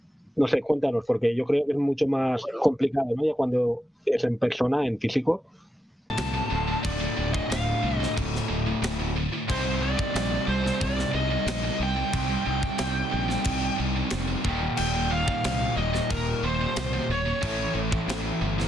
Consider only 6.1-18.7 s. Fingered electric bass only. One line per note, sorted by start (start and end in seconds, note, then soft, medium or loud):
6.18 6.40 C2 medium
6.52 6.74 D1 medium
6.85 7.07 D1 loud
7.18 7.40 D1 medium
7.51 7.73 D1 loud
7.83 8.05 C2 medium
8.18 8.39 D1 loud
8.50 8.72 D1 medium
8.83 9.27 D1 medium
9.50 9.94 C2 medium
10.15 10.37 A#1 medium
10.48 10.70 C2 loud
10.82 11.04 C2 loud
11.14 11.36 C2 medium
11.46 11.69 A#1 medium
11.80 12.02 C2 medium
12.14 12.36 C2 loud
12.47 12.69 C2 medium
12.80 13.02 C2 medium
13.14 13.35 A#1 medium
13.46 13.68 C2 loud
13.80 14.02 C2 medium
14.12 14.34 F1 medium
14.45 14.67 D#1 medium
14.79 15.23 D#1 medium
15.45 15.67 C2 medium
15.77 15.99 D#1 loud
16.11 16.33 D#1 loud
16.43 16.65 D#1 medium
16.77 16.99 C2 medium
17.09 17.32 D#1 medium
17.43 17.65 A1 loud
17.75 17.97 A1 medium
18.08 18.30 A1 loud
18.41 18.64 G1 loud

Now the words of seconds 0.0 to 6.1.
no sé, cuéntanos, porque yo creo que es mucho más complicado, ¿no? Ya cuando es en persona, en físico.